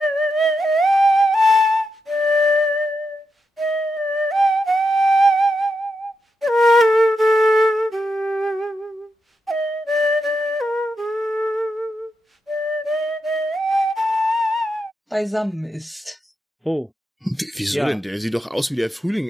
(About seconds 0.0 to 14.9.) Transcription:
0, 0, Header, 1, 2, 480
1, 0, Start_track
1, 0, Tempo, 712589
1, 425, Time_signature, 2, 2, 24, 8
1, 1389, Tempo, 752823
1, 2829, Tempo, 728155
1, 5229, Tempo, 754717
1, 7629, Tempo, 724638
1, 9741, End_track
2, 0, Start_track
2, 0, Title_t, "Shakuhachi"
2, 0, Program_c, 0, 77
2, 0, Note_on_c, 0, 74, 106
2, 207, Note_on_c, 0, 75, 106
2, 218, Note_off_c, 0, 74, 0
2, 433, Note_off_c, 0, 75, 0
2, 433, Note_on_c, 0, 75, 102
2, 588, Note_off_c, 0, 75, 0
2, 588, Note_on_c, 0, 79, 102
2, 904, Note_on_c, 0, 81, 119
2, 914, Note_off_c, 0, 79, 0
2, 1214, Note_off_c, 0, 81, 0
2, 1396, Note_on_c, 0, 74, 84
2, 2085, Note_off_c, 0, 74, 0
2, 2359, Note_on_c, 0, 75, 71
2, 2606, Note_on_c, 0, 74, 85
2, 2615, Note_off_c, 0, 75, 0
2, 2825, Note_on_c, 0, 79, 98
2, 2834, Note_off_c, 0, 74, 0
2, 3047, Note_off_c, 0, 79, 0
2, 3051, Note_on_c, 0, 78, 99
2, 3123, Note_off_c, 0, 78, 0
2, 3123, Note_on_c, 0, 79, 99
2, 3987, Note_off_c, 0, 79, 0
2, 4211, Note_on_c, 0, 74, 80
2, 4253, Note_on_c, 0, 70, 107
2, 4263, Note_off_c, 0, 74, 0
2, 4471, Note_on_c, 0, 69, 101
2, 4481, Note_off_c, 0, 70, 0
2, 4709, Note_off_c, 0, 69, 0
2, 4713, Note_on_c, 0, 69, 100
2, 5188, Note_off_c, 0, 69, 0
2, 5199, Note_on_c, 0, 67, 70
2, 5913, Note_off_c, 0, 67, 0
2, 6190, Note_on_c, 0, 79, 68
2, 6213, Note_on_c, 0, 75, 74
2, 6219, Note_off_c, 0, 79, 0
2, 6421, Note_off_c, 0, 75, 0
2, 6435, Note_on_c, 0, 74, 83
2, 6660, Note_off_c, 0, 74, 0
2, 6672, Note_on_c, 0, 74, 72
2, 6911, Note_on_c, 0, 70, 71
2, 6921, Note_off_c, 0, 74, 0
2, 7137, Note_off_c, 0, 70, 0
2, 7141, Note_on_c, 0, 68, 59
2, 7230, Note_off_c, 0, 68, 0
2, 7230, Note_on_c, 0, 69, 59
2, 7839, Note_off_c, 0, 69, 0
2, 8120, Note_on_c, 0, 74, 59
2, 8343, Note_off_c, 0, 74, 0
2, 8365, Note_on_c, 0, 75, 77
2, 8582, Note_off_c, 0, 75, 0
2, 8622, Note_on_c, 0, 75, 78
2, 8851, Note_on_c, 0, 79, 82
2, 8861, Note_off_c, 0, 75, 0
2, 9074, Note_off_c, 0, 79, 0
2, 9104, Note_on_c, 0, 81, 75
2, 9741, Note_off_c, 0, 81, 0
2, 9741, End_track
0, 0, End_of_file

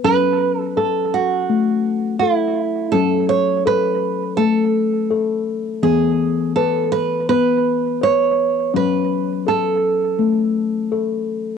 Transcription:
0, 0, Header, 1, 3, 480
1, 0, Start_track
1, 0, Key_signature, 3, "minor"
1, 0, Tempo, 724638
1, 22, Time_signature, 4, 2, 24, 8
1, 7664, End_track
2, 0, Start_track
2, 0, Title_t, "Nylon-string guitar"
2, 0, Program_c, 0, 24
2, 30, Note_on_c, 0, 71, 70
2, 394, Note_off_c, 0, 71, 0
2, 394, Note_on_c, 0, 69, 70
2, 508, Note_off_c, 0, 69, 0
2, 511, Note_on_c, 0, 69, 63
2, 754, Note_off_c, 0, 69, 0
2, 755, Note_on_c, 0, 66, 69
2, 1450, Note_off_c, 0, 66, 0
2, 1453, Note_on_c, 0, 64, 68
2, 1932, Note_on_c, 0, 69, 76
2, 1952, Note_off_c, 0, 64, 0
2, 2176, Note_off_c, 0, 69, 0
2, 2179, Note_on_c, 0, 73, 74
2, 2427, Note_off_c, 0, 73, 0
2, 2429, Note_on_c, 0, 71, 75
2, 2880, Note_off_c, 0, 71, 0
2, 2894, Note_on_c, 0, 69, 74
2, 3592, Note_off_c, 0, 69, 0
2, 3862, Note_on_c, 0, 68, 69
2, 4341, Note_off_c, 0, 68, 0
2, 4344, Note_on_c, 0, 69, 68
2, 4582, Note_off_c, 0, 69, 0
2, 4584, Note_on_c, 0, 71, 77
2, 4822, Note_off_c, 0, 71, 0
2, 4830, Note_on_c, 0, 71, 84
2, 5319, Note_off_c, 0, 71, 0
2, 5322, Note_on_c, 0, 73, 83
2, 5802, Note_off_c, 0, 73, 0
2, 5805, Note_on_c, 0, 71, 77
2, 6277, Note_off_c, 0, 71, 0
2, 6280, Note_on_c, 0, 69, 66
2, 7443, Note_off_c, 0, 69, 0
2, 7664, End_track
3, 0, Start_track
3, 0, Title_t, "Steel tongue drum"
3, 0, Program_c, 1, 114
3, 28, Note_on_c, 1, 54, 55
3, 29, Note_on_c, 1, 61, 63
3, 505, Note_off_c, 1, 61, 0
3, 509, Note_on_c, 1, 69, 64
3, 986, Note_off_c, 1, 69, 0
3, 990, Note_on_c, 1, 57, 60
3, 1466, Note_off_c, 1, 57, 0
3, 1471, Note_on_c, 1, 69, 61
3, 1919, Note_off_c, 1, 54, 0
3, 1943, Note_on_c, 1, 61, 70
3, 1946, Note_on_c, 1, 54, 67
3, 1947, Note_off_c, 1, 69, 0
3, 2421, Note_on_c, 1, 69, 65
3, 2423, Note_off_c, 1, 61, 0
3, 2902, Note_off_c, 1, 69, 0
3, 2902, Note_on_c, 1, 57, 65
3, 3382, Note_on_c, 1, 69, 66
3, 3383, Note_off_c, 1, 57, 0
3, 3839, Note_off_c, 1, 54, 0
3, 3859, Note_on_c, 1, 52, 67
3, 3861, Note_on_c, 1, 59, 69
3, 3863, Note_off_c, 1, 69, 0
3, 4343, Note_off_c, 1, 59, 0
3, 4351, Note_on_c, 1, 71, 67
3, 4828, Note_off_c, 1, 71, 0
3, 4833, Note_on_c, 1, 59, 65
3, 5308, Note_off_c, 1, 59, 0
3, 5309, Note_on_c, 1, 71, 62
3, 5755, Note_off_c, 1, 52, 0
3, 5786, Note_off_c, 1, 71, 0
3, 5789, Note_on_c, 1, 61, 69
3, 5790, Note_on_c, 1, 54, 61
3, 6266, Note_off_c, 1, 61, 0
3, 6270, Note_on_c, 1, 69, 61
3, 6746, Note_off_c, 1, 69, 0
3, 6749, Note_on_c, 1, 57, 63
3, 7225, Note_off_c, 1, 57, 0
3, 7232, Note_on_c, 1, 69, 59
3, 7664, Note_off_c, 1, 54, 0
3, 7664, Note_off_c, 1, 69, 0
3, 7664, End_track
0, 0, End_of_file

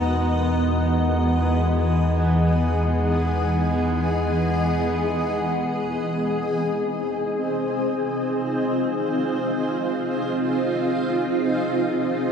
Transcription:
0, 0, Header, 1, 5, 480
1, 0, Start_track
1, 0, Tempo, 500000
1, 11823, End_track
2, 0, Start_track
2, 0, Title_t, "Glass harmonica"
2, 0, Program_c, 0, 92
2, 0, Note_on_c, 0, 78, 54
2, 5481, Note_off_c, 0, 78, 0
2, 11823, End_track
3, 0, Start_track
3, 0, Title_t, "Ambient pad"
3, 0, Program_c, 1, 92
3, 0, Note_on_c, 1, 52, 76
3, 0, Note_on_c, 1, 59, 81
3, 0, Note_on_c, 1, 66, 74
3, 0, Note_on_c, 1, 68, 83
3, 0, Note_on_c, 1, 70, 66
3, 0, Note_on_c, 1, 75, 74
3, 1029, Note_off_c, 1, 66, 0
3, 1048, Note_off_c, 1, 70, 0
3, 5454, Note_on_c, 1, 60, 65
3, 5460, Note_off_c, 1, 59, 0
3, 5463, Note_off_c, 1, 52, 0
3, 6005, Note_on_c, 1, 63, 81
3, 6892, Note_on_c, 1, 65, 71
3, 11823, Note_off_c, 1, 60, 0
3, 11823, Note_off_c, 1, 63, 0
3, 11823, Note_off_c, 1, 65, 0
3, 11823, Note_off_c, 1, 68, 0
3, 11823, Note_off_c, 1, 75, 0
3, 11823, End_track
4, 0, Start_track
4, 0, Title_t, "Synth drone"
4, 0, Program_c, 2, 95
4, 0, Note_on_c, 2, 56, 60
4, 0, Note_on_c, 2, 63, 59
4, 5450, Note_off_c, 2, 56, 0
4, 5456, Note_off_c, 2, 63, 0
4, 5461, Note_on_c, 2, 56, 66
4, 5468, Note_on_c, 2, 63, 66
4, 11823, Note_off_c, 2, 56, 0
4, 11823, Note_off_c, 2, 63, 0
4, 11823, End_track
5, 0, Start_track
5, 0, Title_t, "Analog synth bass"
5, 0, Program_c, 3, 38
5, 0, Note_on_c, 3, 40, 85
5, 5415, Note_off_c, 3, 40, 0
5, 11823, End_track
0, 0, End_of_file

